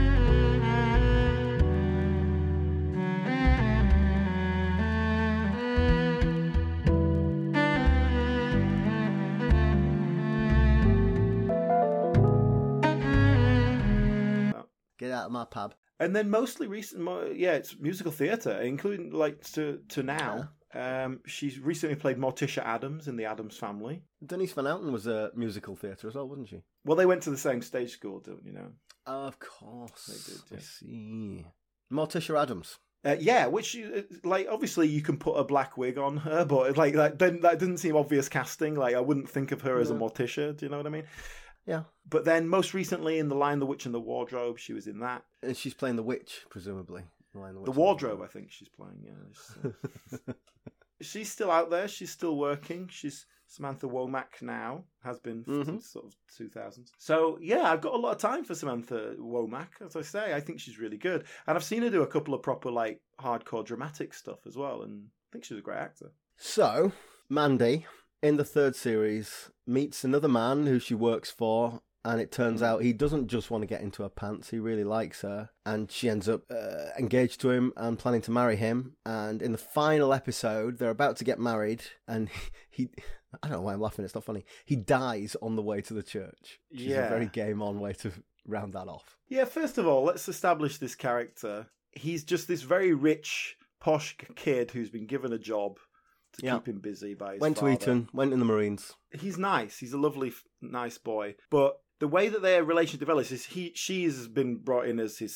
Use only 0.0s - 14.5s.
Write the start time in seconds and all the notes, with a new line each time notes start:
Already playing: F#1 E3 F#3 C#4 F#4
0.16 B3
0.25 B1 B2 D#3 A4
0.30 F#4
0.62 A#3
0.93 A1 B3
1.26 D#2
1.57 E2 D3 E3 D4
1.61 G3 F#4
2.94 F#3
3.27 C4
3.45 C2
3.57 B1 A3
3.81 G3
3.90 D2
4.23 E2 F#3
4.79 A3
5.44 G3
5.56 B3
5.76 E2
5.88 E3
6.21 E3
6.54 E2
6.84 E2 D3 F#3 B4
6.89 G3 E4
7.55 D4
7.74 C4, muted upright bass stroke
7.86 D2
8.08 B3
8.51 G1 D3 F#3 G3 B3 E4
8.58 G3
8.86 A3
9.07 G3
9.39 B3
9.48 D2 D3 A3 C4
9.52 A3 F4
9.72 G3
10.05 F3
10.17 A3
10.37 muted upright bass stroke
10.50 C2
10.80 G1 F3 A3 B3
10.85 G4
11.16 A1
11.49 B4 E5
11.70 B4 F5
11.82 A4 D5
12.03 F4 B4
12.13 A1 C#3 G#3 B3
12.18 G4
12.24 G#4
12.83 D#4
13.01 C#4, muted upright bass stroke
13.13 G#1
13.36 B3
13.79 E1 G#3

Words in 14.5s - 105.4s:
that. Get out of my pub. And then mostly recent, yeah, it's musical theatre, including like to to now. Um, she's recently played Morticia Addams in the Addams Family. Denise Van Outen was a musical theatre as well, wasn't she? Well, they went to the same stage school, don't you know? Of course. They did, I see. Morticia Addams. Uh, yeah, which uh, like obviously you can put a black wig on her, but like that didn't, that didn't seem obvious casting. Like I wouldn't think of her as a Morticia. Do you know what I mean? Yeah. But then most recently in the Lion, the Witch, and the Wardrobe, she was in that. And she's playing the witch, presumably. Lion, The Witch, and Wardrobe, I think she's playing. Yeah, She's, uh, she's still out there. She's still working. She's Samantha Womack now. Has been since sort of two thousands. So yeah, I've got a lot of time for Samantha Womack. As I say, I think she's really good, and I've seen her do a couple of proper like hardcore dramatic stuff as well, and I think she's a great actor. So, Mandy, in the third series, meets another man who she works for, and it turns out he doesn't just want to get into her pants, he really likes her, and she ends up uh, engaged to him and planning to marry him. And in the final episode, they're about to get married, and he. I don't know why I'm laughing, it's not funny. He dies on the way to the church. Which is Yeah. a very game on way to round that off. Yeah, first of all, let's establish this character. He's just this very rich, posh kid who's been given a job to Yeah. keep him busy by his Went father. to Eton, went in the Marines. he's nice. He's a lovely, nice boy. But the way that their relationship develops is he, she's been brought in as his